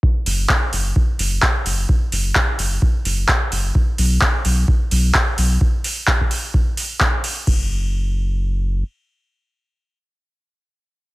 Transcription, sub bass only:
X:1
M:4/4
L:1/8
Q:"Swing 16ths" 1/4=129
K:Bdor
V:1 name="Sub bass" clef=bass
z F,,, z F,,, z F,,, z F,,, | z F,,, z F,,, z F,,, z F,,, | z B,,, z B,,, z B,,, z B,,, | z8 |
F,,,6 z2 | z8 |]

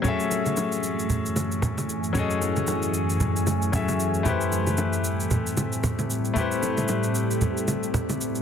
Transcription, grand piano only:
X:1
M:4/4
L:1/8
Q:"Swing 16ths" 1/4=114
K:F#dor
V:1 name="Grand piano"
[F,CGAe]8 | [F,CGAd]6 [F,CGAe]2 | [A,E=GB=c]8 | [A,E=GB=c]8 |]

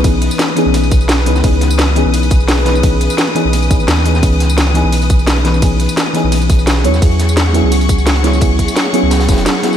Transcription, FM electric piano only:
X:1
M:4/4
L:1/8
Q:"Swing 16ths" 1/4=172
K:C#m
V:1 name="FM electric piano"
[E,B,CDG]3 [E,B,CDG]4 [E,B,CDB] | [E,B,CDG]3 [E,B,CDG]4 [E,B,CDB] | [E,B,CDG]3 [E,B,CDG]2 [E,B,CDG]2 [E,B,CDG] | [E,B,CDG]3 [E,B,CDG]4 [E,B,CDB] |
[E,B,CDG]3 [E,B,CDG]4 [F,B,CEc] | [F,B,CEG]3 [F,B,CEG]4 [F,B,CEc] | [F,B,CEG]3 [F,B,CEG]2 [F,B,CEG]2 [F,B,CEG] |]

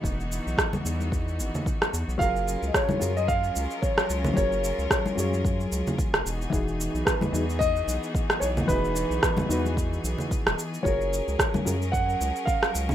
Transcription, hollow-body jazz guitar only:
X:1
M:4/4
L:1/8
Q:"Swing 16ths" 1/4=111
K:F#
V:1 name="Hollow-body jazz guitar"
z8 | [F,EGA]3 [F,EGA] z4 | [F,EGA]3 [F,EGc]4 z | [=E,DFG]3 [E,DFG] z4 |
[=E,DFG]3 [E,DFB]4- [E,DFB] | [F,EGA]3 [F,EGA] z4 |]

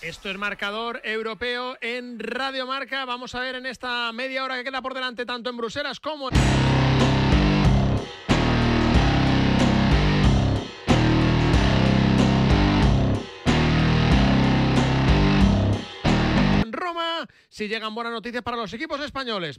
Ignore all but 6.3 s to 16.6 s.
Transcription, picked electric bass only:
X:1
M:4/4
L:1/8
Q:1/4=93
K:Cm
V:1 name="Picked electric bass" clef=bass
C,,,3 G,,, C,,, z E,,,2 | C,,,3 G,,, C,,, z E,,,2 | C,,,3 G,,, C,,, z E,,,2 | C,,,3 G,,, C,,, z E,,, G,,, |]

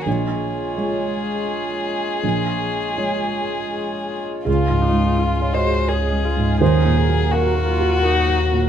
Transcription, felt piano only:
X:1
M:3/4
L:1/8
Q:1/4=84
K:Bbm
V:1 name="Felt piano"
z6 | z6 | A3 e z2 | c2 B4 |]
V:2 name="Felt piano" clef=bass
B,,,2 [A,Fd]4 | B,,,2 [A,Fd]4 | (3D,, A,, A, (3F d A (3d A, A,, | (3E,, B,, G, (3f B G (3B G, B,, |]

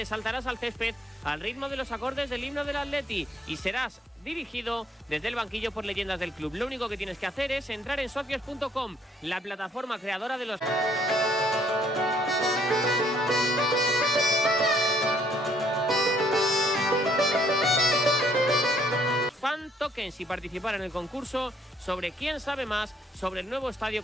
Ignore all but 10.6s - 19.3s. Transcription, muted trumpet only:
X:1
M:12/8
L:1/16
Q:3/8=138
K:Dmix
V:1 name="Muted trumpet"
F6 A8 z4 F4 F2 | F2 G2 A2 B2 A2 A2 B4 d2 B4 d2 | d4 e2 d8 z8 z2 | B4 A2 A6 G2 B2 e2 d3/2 f/2 e2 d2 |
f2 e2 d2 d2 B2 c2 d2 B2 d2 B6 |]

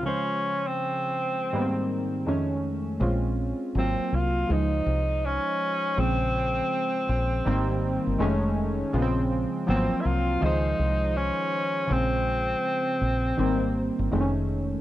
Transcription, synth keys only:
X:1
M:4/4
L:1/8
Q:"Swing 16ths" 1/4=81
K:Bbdor
V:1 name="Synth keys" clef=bass
[D,F,A,c]4 [A,,E,G,B,_C=C]2 [F,,E,^G,=A,^C]2 | [A,CDF]2 [_G,B,CF]2 [=E,F,A,_Ec]4 | [D,F,A,C]4 [E,G,B,C]2 [E,^G,=A,^C]2 | [D,F,A,_C=C]2 [F,_G,B,_C=C]2 [E,F,A,c]4 |
[D,F,A,C]4 [E,G,B,C]2 [E,^G,=A,C^C]2 |]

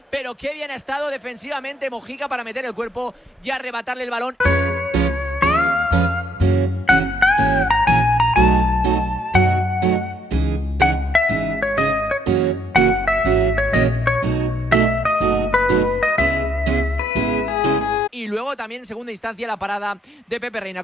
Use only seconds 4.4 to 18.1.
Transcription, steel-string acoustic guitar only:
X:1
M:4/4
L:1/8
Q:"Swing" 1/4=123
K:C#m
V:1 name="Steel-string acoustic guitar"
[^E,G,C^EB] z [E,G,CEB] z [E,G,CEB] z [E,G,CEB] z | [C,E,^A,CF] z [C,E,A,CF] z [C,E,A,CF] z [C,E,A,CF] z | [B,,F,A,DF] z [B,,F,A,DF] z [B,,F,A,DF] z [B,,F,A,DF] z | [C,E,DG] z [C,E,DG] z [C,E,DG] z [C,E,DG] z |
[C,E,^A,CF] z [C,E,A,CF] z [C,E,A,CF] z [C,E,A,CF] z | [B,,F,A,DF] z [B,,F,A,DF] z [B,,F,A,DF] z [B,,F,A,DF] z | [C,G,B,EG] z [C,G,B,EG] z [C,G,B,EG] z [C,G,B,EG] z |]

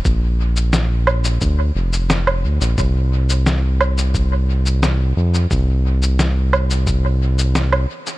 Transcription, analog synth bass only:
X:1
M:4/4
L:1/16
Q:1/4=88
K:Bb
V:1 name="Analog synth bass" clef=bass
B,,,8 D,,2 F,,,4 D,, B,,, | C,,12- C,,2 F,,2 | C,,12- C,,2 z2 |]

